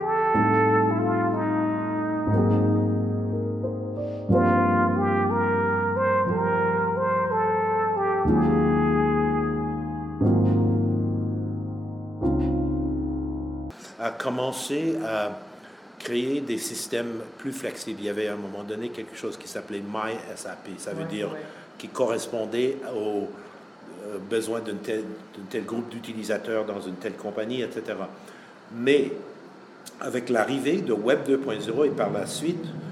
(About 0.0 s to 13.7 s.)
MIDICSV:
0, 0, Header, 1, 3, 480
1, 0, Start_track
1, 0, Tempo, 991736
1, 147, Time_signature, 4, 2, 24, 8
1, 6633, End_track
2, 0, Start_track
2, 0, Title_t, "Muted trumpet"
2, 0, Program_c, 0, 59
2, 11, Note_on_c, 0, 69, 74
2, 441, Note_on_c, 0, 64, 42
2, 448, Note_off_c, 0, 69, 0
2, 479, Note_on_c, 0, 65, 66
2, 486, Note_off_c, 0, 64, 0
2, 646, Note_on_c, 0, 63, 54
2, 653, Note_off_c, 0, 65, 0
2, 1436, Note_off_c, 0, 63, 0
2, 2091, Note_on_c, 0, 65, 62
2, 2410, Note_on_c, 0, 67, 62
2, 2417, Note_off_c, 0, 65, 0
2, 2569, Note_on_c, 0, 70, 67
2, 2576, Note_off_c, 0, 67, 0
2, 2888, Note_on_c, 0, 72, 76
2, 2895, Note_off_c, 0, 70, 0
2, 3038, Note_off_c, 0, 72, 0
2, 3051, Note_on_c, 0, 70, 63
2, 3374, Note_on_c, 0, 72, 67
2, 3381, Note_off_c, 0, 70, 0
2, 3540, Note_on_c, 0, 69, 70
2, 3547, Note_off_c, 0, 72, 0
2, 3857, Note_on_c, 0, 67, 60
2, 3864, Note_off_c, 0, 69, 0
2, 4001, Note_off_c, 0, 67, 0
2, 4017, Note_on_c, 0, 68, 59
2, 4778, Note_off_c, 0, 68, 0
2, 6633, End_track
3, 0, Start_track
3, 0, Title_t, "Grand piano"
3, 0, Program_c, 1, 0
3, 0, Control_c, 1, 64, 127
3, 0, Note_on_c, 1, 41, 35
3, 0, Note_on_c, 1, 48, 35
3, 0, Note_on_c, 1, 50, 27
3, 0, Note_on_c, 1, 55, 34
3, 0, Note_on_c, 1, 57, 27
3, 0, Note_on_c, 1, 65, 28
3, 0, Note_on_c, 1, 69, 30
3, 0, Note_on_c, 1, 76, 33
3, 136, Note_off_c, 1, 41, 0
3, 145, Note_off_c, 1, 48, 0
3, 150, Note_off_c, 1, 50, 0
3, 150, Note_off_c, 1, 55, 0
3, 153, Note_off_c, 1, 57, 0
3, 153, Note_off_c, 1, 65, 0
3, 153, Control_c, 1, 64, 0
3, 156, Note_off_c, 1, 69, 0
3, 158, Note_off_c, 1, 76, 0
3, 165, Note_on_c, 1, 45, 42
3, 165, Note_on_c, 1, 55, 37
3, 167, Note_on_c, 1, 60, 38
3, 167, Note_on_c, 1, 63, 37
3, 170, Note_on_c, 1, 69, 43
3, 245, Control_c, 1, 64, 127
3, 1097, Note_on_c, 1, 44, 39
3, 1113, Control_c, 1, 64, 0
3, 1113, Note_on_c, 1, 54, 38
3, 1117, Note_off_c, 1, 45, 0
3, 1117, Note_off_c, 1, 55, 0
3, 1118, Note_off_c, 1, 60, 0
3, 1118, Note_off_c, 1, 63, 0
3, 1120, Note_off_c, 1, 69, 0
3, 1127, Note_on_c, 1, 58, 38
3, 1139, Note_on_c, 1, 60, 35
3, 1151, Note_on_c, 1, 68, 46
3, 1199, Control_c, 1, 64, 127
3, 1609, Note_on_c, 1, 70, 30
3, 1759, Note_on_c, 1, 72, 32
3, 1898, Note_off_c, 1, 70, 0
3, 1920, Note_on_c, 1, 74, 37
3, 2002, Note_off_c, 1, 72, 0
3, 2063, Note_off_c, 1, 44, 0
3, 2071, Note_off_c, 1, 54, 0
3, 2074, Note_on_c, 1, 43, 38
3, 2075, Control_c, 1, 64, 0
3, 2078, Note_off_c, 1, 58, 0
3, 2080, Note_on_c, 1, 53, 34
3, 2084, Note_off_c, 1, 60, 0
3, 2086, Note_on_c, 1, 58, 37
3, 2090, Note_off_c, 1, 68, 0
3, 2092, Note_on_c, 1, 60, 34
3, 2101, Note_on_c, 1, 72, 41
3, 2145, Control_c, 1, 64, 127
3, 2162, Note_off_c, 1, 74, 0
3, 3024, Note_off_c, 1, 53, 0
3, 3031, Note_on_c, 1, 53, 29
3, 3037, Note_on_c, 1, 55, 29
3, 3045, Note_on_c, 1, 67, 34
3, 3986, Note_off_c, 1, 43, 0
3, 3986, Note_off_c, 1, 53, 0
3, 3988, Note_off_c, 1, 55, 0
3, 3990, Control_c, 1, 64, 0
3, 3990, Note_on_c, 1, 39, 38
3, 3991, Note_on_c, 1, 51, 36
3, 3992, Note_off_c, 1, 58, 0
3, 3992, Note_off_c, 1, 67, 0
3, 3995, Note_off_c, 1, 60, 0
3, 3999, Note_on_c, 1, 54, 34
3, 4000, Note_off_c, 1, 72, 0
3, 4004, Note_on_c, 1, 56, 33
3, 4006, Note_on_c, 1, 61, 35
3, 4010, Note_on_c, 1, 65, 42
3, 4064, Control_c, 1, 64, 127
3, 4932, Note_off_c, 1, 51, 0
3, 4939, Note_on_c, 1, 44, 42
3, 4940, Note_on_c, 1, 51, 37
3, 4941, Note_off_c, 1, 54, 0
3, 4947, Note_off_c, 1, 39, 0
3, 4948, Note_on_c, 1, 54, 37
3, 4950, Control_c, 1, 64, 0
3, 4950, Note_on_c, 1, 58, 39
3, 4954, Note_off_c, 1, 56, 0
3, 4955, Note_off_c, 1, 61, 0
3, 4957, Note_off_c, 1, 65, 0
3, 4958, Note_on_c, 1, 60, 37
3, 4966, Note_on_c, 1, 65, 44
3, 5047, Control_c, 1, 64, 127
3, 5907, Note_off_c, 1, 44, 0
3, 5908, Note_off_c, 1, 51, 0
3, 5908, Note_off_c, 1, 60, 0
3, 5910, Note_on_c, 1, 37, 36
3, 5912, Note_off_c, 1, 54, 0
3, 5912, Note_off_c, 1, 65, 0
3, 5913, Note_off_c, 1, 58, 0
3, 5913, Note_on_c, 1, 49, 31
3, 5913, Note_on_c, 1, 63, 34
3, 5915, Note_on_c, 1, 60, 34
3, 5916, Control_c, 1, 64, 0
3, 5920, Note_on_c, 1, 65, 41
3, 5989, Control_c, 1, 64, 127
3, 6633, Note_off_c, 1, 37, 0
3, 6633, Note_off_c, 1, 49, 0
3, 6633, Note_off_c, 1, 60, 0
3, 6633, Note_off_c, 1, 63, 0
3, 6633, Note_off_c, 1, 65, 0
3, 6633, End_track
0, 0, End_of_file